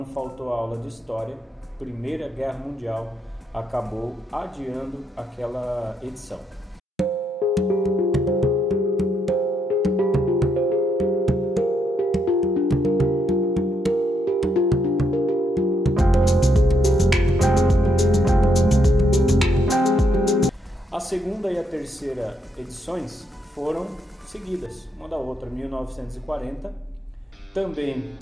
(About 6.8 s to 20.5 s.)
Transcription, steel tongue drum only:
X:1
M:4/4
L:1/16
Q:"Swing 16ths" 1/4=105
K:Fm
V:1 name="Steel tongue drum"
z c z2 A z G z F2 c A z G3- | G c z2 A z G z F2 c A z G3 | z B z2 G z F z =D2 B G z F3- | F B z2 G z F z =D2 B G z F3 |
z c z2 A z G z F2 c A z G A z | z c z2 A z G z F2 c A z G A z |]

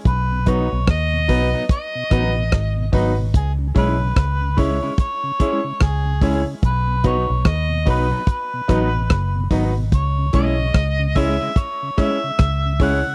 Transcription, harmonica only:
X:1
M:4/4
L:1/16
Q:"Swing 16ths" 1/4=73
K:C#m
V:1 name="Harmonica"
B2 c2 d4 d6 z2 | G2 B4 c2 c4 G3 z | B2 c2 d2 B2 B6 z2 | c2 d4 e2 c2 e4 f2 |]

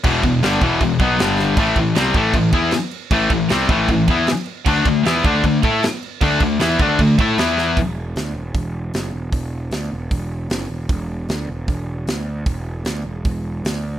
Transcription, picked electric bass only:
X:1
M:4/4
L:1/8
Q:1/4=154
K:Dmix
V:1 name="Picked electric bass" clef=bass
E,,, E,,, G,,, E,,, E,,, B,,, G,,,2 | A,,, A,,, C,, A,,, A,,, E,, z2 | A,,, A,,, C,, A,,, A,,, E,, z2 | D,, D,, E,, D,, D,, A,, z2 |
D,, D,, E,, D,, D,, A,, E,,2 | E,,,2 D,, E,,, E,,,2 F,,, E,,, | E,,,2 D,, E,,, E,,,2 F,,, E,,, | E,,,2 D,, E,,, E,,,2 D,,2 |
E,,,2 D,, E,,, E,,,2 D,,2 |]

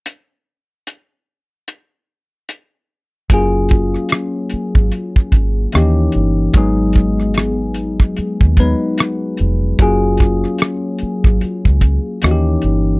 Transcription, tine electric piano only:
X:1
M:4/4
L:1/8
Q:"Swing 16ths" 1/4=74
K:F#
V:1 name="Tine electric piano"
z8 | [F,A,CEG]6 [=E,A,CD=G]2 | [F,G,B,DG]4- [F,G,B,DG] [F,G,B,DB]3 | [F,A,CEG]6 [=E,A,CDF=G]2 |]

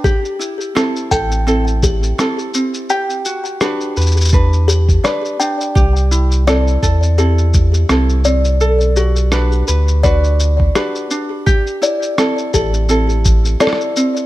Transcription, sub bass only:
X:1
M:4/4
L:1/8
Q:"Swing 16ths" 1/4=84
K:Ador
V:1 name="Sub bass" clef=bass
z3 A,,,3 z2 | z3 E,,3 z2 | C,,3 E,,3 C,,2 | B,,,3 D,,3 z2 |
z3 A,,,3 z2 |]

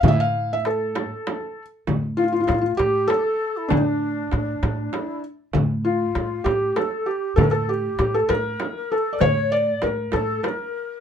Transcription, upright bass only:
X:1
M:6/8
L:1/8
Q:3/8=65
K:none
V:1 name="Upright bass" clef=bass
A,,4 z2 | A,,2 A,, A,, z2 | A,,2 A,, A,, z2 | A,,2 A,, A,, z2 |
A,,2 A,, A,, z2 | A,,2 A,, A,, z2 |]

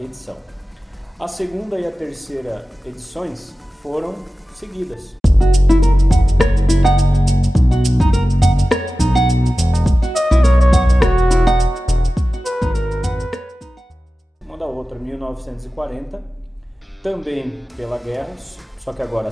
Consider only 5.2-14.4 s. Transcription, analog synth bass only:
X:1
M:4/4
L:1/16
Q:"Swing 16ths" 1/4=104
K:B
V:1 name="Analog synth bass" clef=bass
F,,,12- F,,,3 z | B,,,3 F,,,4 z3 B,,,3 z E,,,2 | z3 B,,,4- B,,, E,,,4 z2 E,,, z | z3 G,,,4 z4 z D,,3 z |]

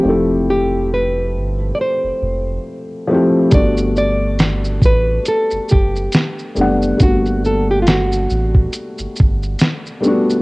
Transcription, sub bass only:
X:1
M:4/4
L:1/16
Q:"Swing 16ths" 1/4=69
K:G
V:1 name="Sub bass" clef=bass
=F,,,6 G,,,2 z F,,, F,,,2 z4 | G,,,6 A,,,2 z F,,, F,,,2 z2 F,,,2 | G,,,6 A,,,2 z G,,, G,,,2 z4 |]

